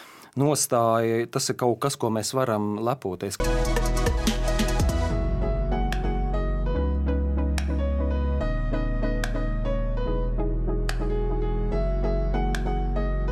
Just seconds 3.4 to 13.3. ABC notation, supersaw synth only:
X:1
M:4/4
L:1/16
Q:"Swing 16ths" 1/4=145
K:F#mix
V:1 name="Supersaw synth"
[EBdfg]2 [EBdfc']4 [EBdfb] [EBdfg] [EBdfg]3 [EBdfg] [EBdfg]2 [EBdfb]2 | z16 | z16 | z16 |
z16 | z16 |]